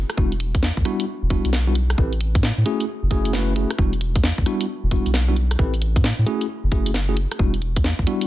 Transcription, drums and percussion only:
0.10 cross-stick medium
0.10 closed hi-hat medium
0.18 kick loud
0.32 closed hi-hat soft
0.40 closed hi-hat loud
0.55 kick loud
0.55 closed hi-hat medium
0.63 snare loud
0.77 kick medium
0.85 cross-stick soft
0.85 closed hi-hat medium
1.00 closed hi-hat medium
1.30 kick loud
1.30 closed hi-hat loud
1.45 closed hi-hat medium
1.53 snare loud
1.75 closed hi-hat medium
1.90 cross-stick medium
1.90 closed hi-hat medium
1.98 kick loud
2.13 closed hi-hat soft
2.21 closed hi-hat medium
2.35 kick loud
2.35 closed hi-hat medium
2.43 snare loud
2.66 closed hi-hat medium
2.80 closed hi-hat medium
3.11 kick loud
3.11 closed hi-hat loud
3.25 closed hi-hat medium
3.33 snare loud
3.56 closed hi-hat medium
3.71 cross-stick medium
3.71 closed hi-hat medium
3.79 kick loud
3.93 closed hi-hat soft
4.01 closed hi-hat loud
4.16 kick loud
4.16 closed hi-hat medium
4.24 snare loud
4.38 kick medium
4.46 cross-stick soft
4.46 closed hi-hat medium
4.61 closed hi-hat medium
4.91 kick loud
4.91 closed hi-hat loud
5.06 closed hi-hat medium
5.14 snare loud
5.36 closed hi-hat medium
5.51 cross-stick medium
5.51 closed hi-hat medium
5.59 kick loud
5.74 closed hi-hat soft
5.82 closed hi-hat loud
5.96 kick loud
5.96 closed hi-hat medium
6.04 snare loud
6.27 closed hi-hat medium
6.41 closed hi-hat medium
6.72 kick loud
6.72 closed hi-hat loud
6.86 closed hi-hat medium
6.94 snare loud
7.17 closed hi-hat medium
7.32 cross-stick medium
7.32 closed hi-hat medium
7.39 kick loud
7.54 closed hi-hat soft
7.62 closed hi-hat loud
7.76 kick loud
7.76 closed hi-hat medium
7.84 snare loud
7.99 kick medium
8.07 closed hi-hat medium
8.21 closed hi-hat medium

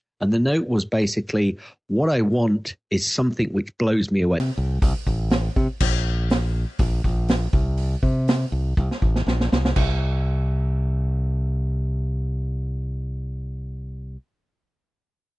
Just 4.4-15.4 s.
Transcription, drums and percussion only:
4.82 kick loud
4.82 open hi-hat medium
5.07 kick medium
5.30 snare loud
5.30 open hi-hat medium
5.56 kick medium
5.80 kick loud
5.80 crash loud
6.30 snare loud
6.30 open hi-hat medium
6.79 kick loud
6.79 open hi-hat medium
7.04 kick medium
7.28 snare loud
7.28 open hi-hat medium
7.53 kick loud
7.77 open hi-hat medium
8.03 kick medium
8.28 snare loud
8.28 open hi-hat medium
8.77 kick loud
8.91 snare medium
9.02 kick medium
9.16 snare medium
9.28 snare medium
9.41 snare medium
9.53 snare loud
9.65 snare loud
9.76 kick loud
9.76 crash medium

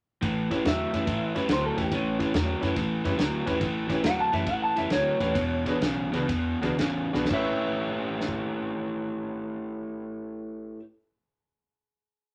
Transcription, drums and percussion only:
0.23 kick loud
0.23 snare soft
0.23 ride medium
0.51 kick medium
0.51 snare soft
0.51 ride medium
0.65 snare medium
0.65 ride medium
0.94 snare soft
0.94 ride medium
1.07 kick loud
1.07 snare soft
1.07 ride medium
1.36 snare soft
1.36 ride medium
1.49 snare medium
1.49 ride medium
1.78 kick medium
1.78 snare soft
1.78 ride medium
1.92 kick loud
1.92 snare soft
1.92 ride medium
2.20 kick medium
2.20 snare soft
2.20 ride medium
2.34 snare medium
2.34 ride medium
2.63 snare soft
2.63 ride medium
2.76 kick loud
2.76 snare soft
2.76 ride medium
3.05 snare soft
3.05 ride medium
3.19 snare loud
3.19 ride medium
3.47 kick medium
3.47 snare soft
3.47 ride medium
3.61 kick loud
3.61 snare soft
3.61 ride medium
3.90 kick medium
3.90 snare soft
3.90 ride medium
4.04 snare loud
4.04 ride medium
4.33 snare soft
4.33 ride medium
4.47 kick loud
4.47 snare soft
4.47 ride medium
4.77 snare soft
4.77 ride medium
4.90 snare loud
4.90 ride medium
5.20 kick medium
5.20 snare soft
5.20 ride medium
5.35 kick loud
5.35 snare soft
5.35 ride medium
5.66 kick medium
5.66 snare soft
5.66 ride medium
5.82 snare medium
5.82 ride medium
6.14 snare soft
6.14 ride medium
6.29 kick loud
6.29 snare soft
6.29 ride medium
6.63 snare soft
6.63 ride medium
6.79 snare medium
6.79 ride medium
7.14 snare medium
7.25 snare medium
7.31 kick medium
7.31 crash medium
8.21 snare medium
8.28 kick medium

